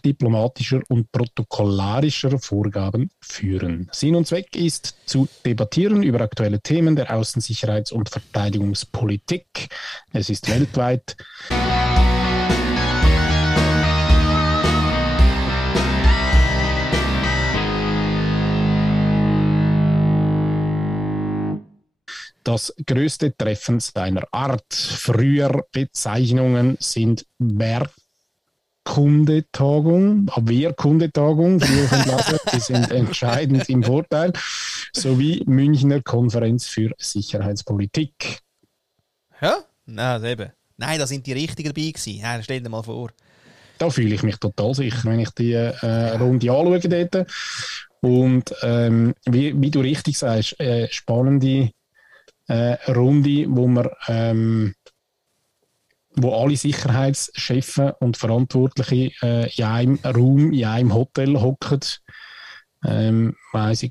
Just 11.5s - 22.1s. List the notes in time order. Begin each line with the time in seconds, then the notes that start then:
Already playing: B1 B2 F#3 B3 D4 F#4
11.69 B1 B2 F#3 B3
11.96 B1 B2 F#3 B3, kick, open hi-hat
12.23 B2 F#3 B3 D4
12.49 B1 B2 F#3 B3 F#4, snare, open hi-hat
12.76 B1 B2 F#3 B3 D4 G#5
12.91 F#5
13.02 D#2 D#3 A#3 D#4 C#5, kick, open hi-hat
13.17 F#5
13.29 D#2 D#3 A#3 D#4 G#5
13.44 F#5
13.55 D#2 D#3 A#3 D#4 C#5, snare, open hi-hat
13.71 F#5
13.83 D#2 D#3 A#3 D#4 D#5
14.09 D#2 D#3 A#3 D#4, kick, open hi-hat
14.37 D#3 A#3 D#4
14.63 D#2 D#3 A#3 D#4 F#4, snare, open hi-hat
14.91 B1 D#3 A#3 D#4
15.19 C2 C3 G3 C4, kick, open hi-hat
15.47 C2 C3 G3 C4
15.75 C2 C3 G3 C4 D#4, snare, open hi-hat
16.04 C2 C3 G3 C4 B5, kick
16.33 C2 C3 D#3 G3 C4, kick, open hi-hat
16.63 C3 G3 C4 D#4
16.92 C2 C3 G3 C4 G4, snare, open hi-hat
17.23 C2 C3 G3 C4 D#4 B5
17.53 G#1 G#2 D#3 B3 D#4
17.57 G#3 G#4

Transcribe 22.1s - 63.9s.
das größte Treffen seiner Art. Früher Bezeichnungen sind Wehrkundetagung, Wehrkundetagung, früher von Laser, die sind entscheidend im Vorteil, sowie Münchner Konferenz für Sicherheitspolitik. Ja? Nein, das eben. Nein, da sind die Richtigen dabei gewesen. Ja, stell dir mal vor. da fühle ich mich total sicher, wenn ich die äh, Runde anschaue dort. Und ähm, wie, wie, du richtig sagst, äh, spannende äh, Runde, wo man ähm, wo alle Sicherheitschefs und Verantwortliche äh, in einem Raum, in einem Hotel hocken. Ähm, weiß ich